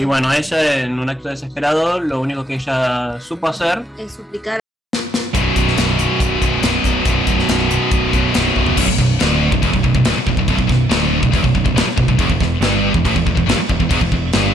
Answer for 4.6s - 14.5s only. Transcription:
4.93 snare medium
5.14 snare medium
5.34 5.49 B0 medium
5.34 6.42 B1 medium
5.34 6.40 F#2 medium
5.34 6.39 B2 loud
5.34 kick loud
5.34 closed hi-hat medium
5.56 5.70 B0 medium
5.56 kick medium
5.56 closed hi-hat medium
5.67 snare soft
5.77 6.06 B0 medium
5.77 snare medium
5.77 closed hi-hat medium
5.98 6.61 B1 medium
5.98 6.61 F#2 medium
5.98 6.64 B2 medium
5.98 closed hi-hat medium
6.20 6.34 B0 loud
6.20 kick loud
6.20 closed hi-hat medium
6.39 6.56 B0 medium
6.39 6.62 B1 medium
6.39 6.61 F#2 medium
6.39 6.65 B2 medium
6.39 kick medium
6.39 closed hi-hat medium
6.62 6.77 B0 medium
6.62 7.04 B1 medium
6.62 7.05 F#2 medium
6.62 7.07 B2 medium
6.62 snare loud
6.62 closed hi-hat medium
6.84 6.99 B0 loud
6.84 kick medium
6.84 closed hi-hat medium
7.04 7.20 B0 medium
7.04 8.11 B1 medium
7.04 8.11 F#2 loud
7.04 8.09 B2 loud
7.04 kick loud
7.04 closed hi-hat medium
7.27 7.42 B0 medium
7.27 kick medium
7.27 closed hi-hat medium
7.39 snare soft
7.49 7.77 B0 medium
7.49 snare loud
7.49 closed hi-hat medium
7.69 8.32 B1 medium
7.69 8.33 F#2 medium
7.69 8.32 B2 medium
7.69 closed hi-hat medium
7.91 8.06 B0 medium
7.91 kick loud
7.91 closed hi-hat medium
8.11 8.27 B0 medium
8.11 8.32 B1 medium
8.11 8.33 F#2 medium
8.11 8.32 B2 medium
8.11 kick medium
8.11 closed hi-hat medium
8.33 8.49 B0 medium
8.33 8.75 B1 medium
8.33 8.76 F#2 medium
8.33 8.77 B2 medium
8.33 snare loud
8.33 closed hi-hat medium
8.56 8.70 B0 medium
8.56 kick medium
8.66 floor tom medium
8.77 8.87 B0 loud
8.77 8.87 B1 loud
8.77 kick loud
8.77 crash loud
8.77 crash medium
8.88 8.98 B0 medium
8.88 8.97 B1 medium
8.88 kick medium
8.98 9.18 B0 medium
8.98 9.16 B1 medium
8.98 kick medium
8.98 snare soft
9.19 9.50 D1 medium
9.19 9.51 D2 loud
9.19 snare loud
9.19 crash medium
9.51 9.62 B0 medium
9.51 9.62 B1 medium
9.51 kick loud
9.62 9.73 E1 loud
9.62 9.72 E2 loud
9.62 kick loud
9.62 crash medium
9.73 9.83 B0 medium
9.73 9.82 B1 medium
9.73 kick medium
9.83 9.94 B0 medium
9.83 9.94 B1 medium
9.83 kick medium
9.95 10.05 B0 medium
9.95 10.05 B1 medium
9.95 kick medium
10.05 10.15 D1 loud
10.05 10.15 D2 loud
10.05 snare loud
10.05 crash medium
10.18 muted distorted electric guitar stroke medium
10.27 10.37 B0 medium
10.27 10.37 B1 medium
10.27 kick medium
10.37 10.47 B0 medium
10.37 10.47 B1 medium
10.37 kick medium
10.48 10.58 B0 medium
10.48 10.56 B1 loud
10.48 kick loud
10.48 crash medium
10.57 10.68 B0 medium
10.57 10.66 B1 medium
10.57 kick medium
10.67 10.89 B0 medium
10.67 10.85 B1 medium
10.67 kick medium
10.67 snare soft
10.89 11.20 D1 medium
10.89 11.21 D2 loud
10.89 snare loud
10.89 crash medium
11.22 11.33 B0 medium
11.22 11.32 B1 medium
11.22 kick medium
11.32 11.43 E1 medium
11.32 11.42 E2 loud
11.32 kick loud
11.32 crash medium
11.43 11.54 B0 medium
11.43 11.54 B1 medium
11.43 kick medium
11.55 11.65 B0 medium
11.55 11.63 B1 medium
11.55 kick medium
11.64 11.74 B0 medium
11.64 11.76 B1 medium
11.64 kick medium
11.74 11.85 D1 loud
11.74 11.86 D2 loud
11.74 snare loud
11.74 crash medium
11.87 muted distorted electric guitar stroke medium
11.97 12.07 B0 medium
11.97 12.07 B1 medium
11.97 kick medium
12.08 12.18 B0 medium
12.08 12.18 B1 medium
12.08 kick medium
12.18 12.29 E1 loud
12.18 12.29 E2 loud
12.18 kick loud
12.18 crash medium
12.29 12.39 E1 medium
12.29 12.41 E2 medium
12.29 kick medium
12.40 12.60 E1 medium
12.40 12.58 E2 medium
12.40 kick medium
12.40 snare soft
12.61 12.91 G1 medium
12.61 12.94 G2 loud
12.61 snare loud
12.61 crash medium
12.94 13.04 E1 medium
12.94 13.04 E2 medium
12.94 kick loud
13.05 13.15 A1 medium
13.05 13.15 A2 loud
13.05 kick medium
13.05 crash medium
13.16 13.25 E1 medium
13.16 13.25 E2 medium
13.16 kick medium
13.26 13.36 E1 medium
13.26 13.34 E2 medium
13.26 kick medium
13.35 13.46 E1 medium
13.35 13.46 E2 medium
13.35 kick medium
13.46 13.57 G1 loud
13.46 13.57 G2 loud
13.46 snare loud
13.46 crash medium
13.57 muted picked electric bass stroke soft
13.57 muted distorted electric guitar stroke medium
13.69 13.79 E1 medium
13.69 13.78 E2 medium
13.69 kick medium
13.80 13.90 E1 medium
13.80 13.88 E2 medium
13.80 kick medium
13.89 14.00 E1 medium
13.89 14.00 E2 loud
13.89 kick loud
13.89 crash medium
14.01 14.11 E1 medium
14.01 14.11 E2 medium
14.01 kick medium
14.12 14.32 E1 medium
14.12 14.29 E2 medium
14.12 kick medium
14.33 14.54 G1 medium
14.33 14.54 G2 loud
14.33 snare loud
14.33 crash soft

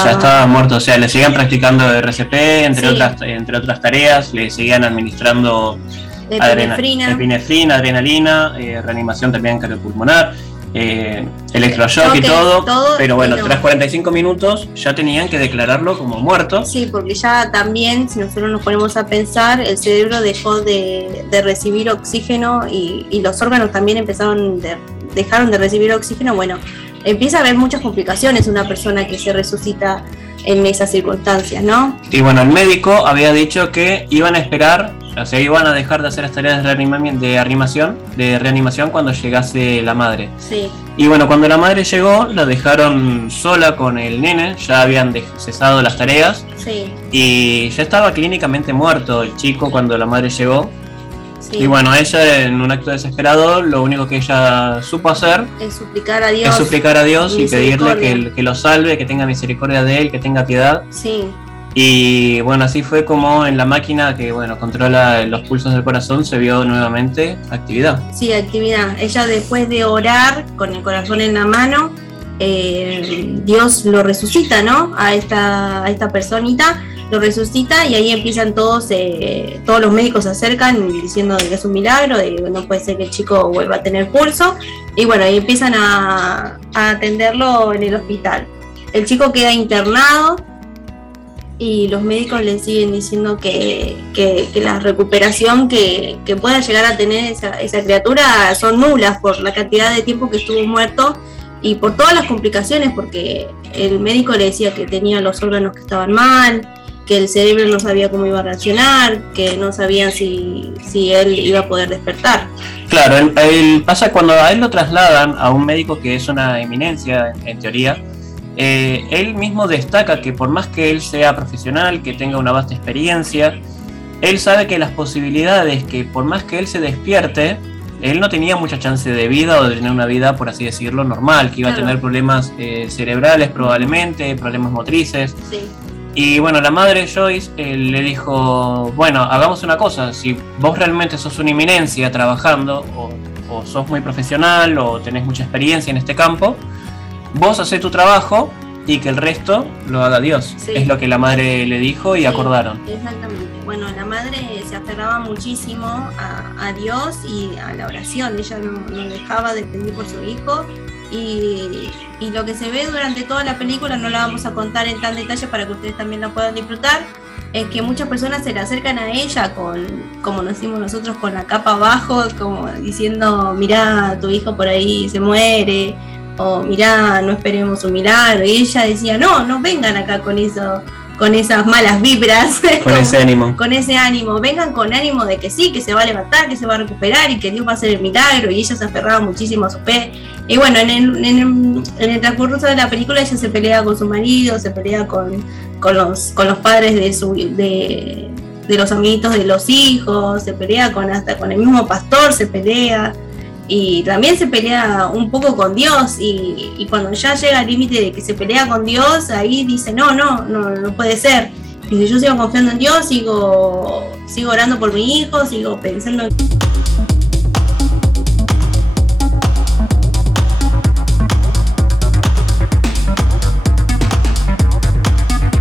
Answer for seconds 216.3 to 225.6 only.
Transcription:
216.39 216.54 A1 medium
216.39 216.46 C#4 loud
216.39 open hi-hat loud
216.51 216.57 A2 medium
216.51 closed hi-hat soft
216.51 mid tom medium
216.62 216.69 A2 loud
216.62 kick loud
216.62 clap loud
216.62 closed hi-hat medium
216.75 216.81 A1 medium
216.75 closed hi-hat medium
216.86 217.01 A1 medium
216.86 open hi-hat loud
216.98 217.04 A3 medium
217.09 217.23 G#2 medium
217.09 kick loud
217.09 closed hi-hat medium
217.21 217.28 C#3 loud
217.21 closed hi-hat medium
217.33 217.48 A1 medium
217.33 217.39 A2 medium
217.33 mid tom medium
217.33 open hi-hat loud
217.45 mid tom medium
217.56 217.66 A2 medium
217.56 kick loud
217.56 clap loud
217.56 closed hi-hat medium
217.68 217.72 A2 medium
217.68 closed hi-hat medium
217.80 217.95 A1 medium
217.80 217.86 C#4 medium
217.80 open hi-hat loud
217.92 217.98 A2 medium
218.03 218.10 A2 loud
218.03 kick loud
218.03 closed hi-hat medium
218.15 218.21 A1 medium
218.15 closed hi-hat soft
218.27 218.42 A1 medium
218.27 mid tom medium
218.27 open hi-hat loud
218.39 218.45 A3 medium
218.39 closed hi-hat soft
218.49 218.64 G#2 medium
218.49 kick loud
218.49 clap loud
218.49 closed hi-hat medium
218.62 218.68 C#3 loud
218.62 clap soft
218.62 closed hi-hat medium
218.62 mid tom loud
218.73 218.88 A1 medium
218.73 218.80 A2 medium
218.73 open hi-hat loud
218.97 219.07 A2 medium
218.97 kick loud
218.97 closed hi-hat medium
219.09 219.13 A2 medium
219.09 closed hi-hat soft
219.20 219.35 A1 medium
219.20 219.27 C#4 loud
219.20 open hi-hat loud
219.32 219.39 A2 medium
219.43 219.50 A2 loud
219.43 kick loud
219.43 clap loud
219.43 closed hi-hat medium
219.56 219.62 A1 medium
219.56 closed hi-hat soft
219.67 219.82 A1 medium
219.67 open hi-hat loud
219.79 219.86 A3 medium
219.91 220.04 G#2 medium
219.91 kick loud
219.91 closed hi-hat medium
220.03 220.09 C#3 loud
220.03 closed hi-hat soft
220.03 mid tom medium
220.14 220.29 A1 medium
220.14 220.21 A2 medium
220.14 open hi-hat loud
220.26 closed hi-hat soft
220.26 mid tom medium
220.37 220.47 A2 medium
220.37 kick loud
220.37 clap loud
220.37 closed hi-hat medium
220.50 220.53 A2 medium
220.50 closed hi-hat medium
220.61 220.76 A1 medium
220.61 220.68 C#4 loud
220.61 open hi-hat loud
220.73 220.79 A2 medium
220.84 220.91 A2 loud
220.84 kick loud
220.84 closed hi-hat medium
220.96 221.03 A1 medium
220.96 closed hi-hat soft
221.08 221.23 A1 loud
221.08 mid tom medium
221.08 open hi-hat loud
221.20 221.26 A3 medium
221.20 mid tom medium
221.31 221.45 G#2 medium
221.31 kick loud
221.31 clap loud
221.31 closed hi-hat medium
221.43 221.50 C#3 loud
221.43 closed hi-hat medium
221.55 221.70 A1 medium
221.55 221.61 A2 medium
221.55 open hi-hat loud
221.67 closed hi-hat soft
221.78 221.88 A2 medium
221.78 kick loud
221.78 closed hi-hat medium
221.90 221.94 A2 medium
221.90 closed hi-hat soft
222.02 222.17 A1 medium
222.02 222.08 B2 medium
222.02 mid tom medium
222.02 open hi-hat loud
222.14 222.20 G#2 loud
222.14 closed hi-hat soft
222.24 222.32 A2 medium
222.24 kick loud
222.24 clap loud
222.24 closed hi-hat medium
222.37 222.41 C#3 medium
222.37 clap soft
222.37 closed hi-hat soft
222.37 mid tom loud
222.48 222.63 A1 loud
222.48 222.52 A2 medium
222.48 open hi-hat loud
222.61 222.64 A2 loud
222.72 222.79 G2 loud
222.72 kick loud
222.72 closed hi-hat medium
222.84 222.90 G1 medium
222.84 snare medium
222.84 closed hi-hat soft
222.95 223.10 G1 medium
222.95 open hi-hat loud
223.07 223.14 G3 medium
223.18 223.32 F#2 medium
223.18 kick loud
223.18 clap loud
223.18 closed hi-hat medium
223.31 223.37 B2 loud
223.31 closed hi-hat soft
223.42 223.57 G1 medium
223.42 223.49 G2 medium
223.42 open hi-hat loud
223.66 223.76 G2 medium
223.66 kick loud
223.66 closed hi-hat medium
223.78 223.81 G2 medium
223.78 closed hi-hat soft
223.78 mid tom medium
223.89 224.04 G1 medium
223.89 223.96 B3 loud
223.89 open hi-hat loud
224.01 224.07 G2 medium
224.01 snare medium
224.01 closed hi-hat soft
224.01 mid tom medium
224.12 224.19 G2 loud
224.12 kick loud
224.12 clap loud
224.12 closed hi-hat medium
224.25 224.31 G1 medium
224.25 snare medium
224.25 closed hi-hat medium
224.36 224.51 G1 medium
224.36 open hi-hat loud
224.48 224.54 G3 medium
224.59 224.73 F#2 medium
224.59 kick loud
224.59 closed hi-hat medium
224.71 224.78 B2 loud
224.71 closed hi-hat medium
224.83 224.98 G1 medium
224.83 224.89 G2 medium
224.83 mid tom medium
224.83 open hi-hat loud
224.95 mid tom medium
225.06 225.16 G2 medium
225.06 kick loud
225.06 clap loud
225.06 closed hi-hat medium
225.18 225.22 G2 medium
225.18 closed hi-hat medium
225.30 225.45 G1 medium
225.30 225.36 B3 loud
225.30 open hi-hat medium
225.42 225.48 G2 medium
225.53 225.60 G2 loud
225.53 kick loud
225.53 closed hi-hat medium

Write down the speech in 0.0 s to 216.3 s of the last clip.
Ya estaba muerto, o sea, le seguían practicando RCP, entre, otras, entre otras tareas, le seguían administrando epinefrina, adrenalina, eh, reanimación también cardiopulmonar eh, electroshock y todo, pero bueno, tras 45 minutos ya tenían que declararlo como muerto. Sí, porque ya también, si nosotros nos ponemos a pensar, el cerebro dejó de, recibir oxígeno y, los órganos también empezaron de, dejaron de recibir oxígeno. Bueno, empieza a haber muchas complicaciones una persona que se resucita en esas circunstancias, ¿no? Y bueno, el médico había dicho que iban a esperar o sea, iban a dejar de hacer las tareas de, reanimación, de reanimación cuando llegase la madre. Sí. Y bueno, cuando la madre llegó, la dejaron sola con el nene, ya habían cesado las tareas. Sí. Y ya estaba clínicamente muerto el chico cuando la madre llegó. Sí. Y bueno, ella en un acto desesperado, lo único que ella supo hacer es suplicar a Dios, es suplicar a Dios y pedirle que, que, lo salve, que tenga misericordia de él, que tenga piedad. Sí. Y bueno, así fue como en la máquina que bueno controla los pulsos del corazón se vio nuevamente actividad. Sí, actividad. Ella después de orar con el corazón en la mano, eh, Dios lo resucita, ¿no? A esta, a esta personita, lo resucita y ahí empiezan todos, eh, todos los médicos se acercan diciendo que es un milagro, de no puede ser que el chico vuelva a tener pulso. Y bueno, ahí empiezan a, a atenderlo en el hospital. El chico queda internado, y los médicos le siguen diciendo que, la recuperación que, pueda llegar a tener esa, esa, criatura son nulas por la cantidad de tiempo que estuvo muerto y por todas las complicaciones, porque el médico le decía que tenía los órganos que estaban mal, que el cerebro no sabía cómo iba a reaccionar, que no sabían si, si él iba a poder despertar. Claro, pasa cuando a él lo trasladan a un médico que es una eminencia en teoría, eh, él mismo destaca que por más que él sea profesional, que tenga una vasta experiencia, él sabe que las posibilidades, que por más que él se despierte, él no tenía mucha chance de vida o de tener una vida, por así decirlo, normal, que iba a tener problemas eh, cerebrales probablemente, problemas motrices. Y bueno, la madre Joyce eh, le dijo, bueno, hagamos una cosa, si vos realmente sos una inminencia trabajando, o, o sos muy profesional, o tenés mucha experiencia en este campo, vos haces tu trabajo y que el resto lo haga Dios. Es lo que la madre le dijo y acordaron. Exactamente. Bueno, la madre se aferraba muchísimo a, Dios y a la oración. Ella no, dejaba de pedir por su hijo y, y lo que se ve durante toda la película no la vamos a contar en tan detalle para que ustedes también la puedan disfrutar es que muchas personas se le acercan a ella con, como nos decimos nosotros, con la capa abajo, como diciendo, mirá, tu hijo por ahí se muere, o mirá, no esperemos un milagro. Y ella decía, no, no vengan acá con eso, con esas malas vibras. Con ese ánimo. Con ese ánimo, vengan con ánimo de que sí, que se va a levantar, que se va a recuperar y que Dios va a hacer el milagro. Y ella se aferraba muchísimo a su fe. Y bueno, en el, en el, en el transcurso de la película ella se pelea con su marido, se pelea con, con, los, con los padres de, su, de, de los amiguitos de los hijos, se pelea con hasta con el mismo pastor, se pelea y también se pelea un poco con Dios y, cuando ya llega al límite de que se pelea con Dios, ahí dice, no, no, no, no puede ser. Dice, yo sigo confiando en Dios, sigo, sigo orando por mi hijo, sigo pensando en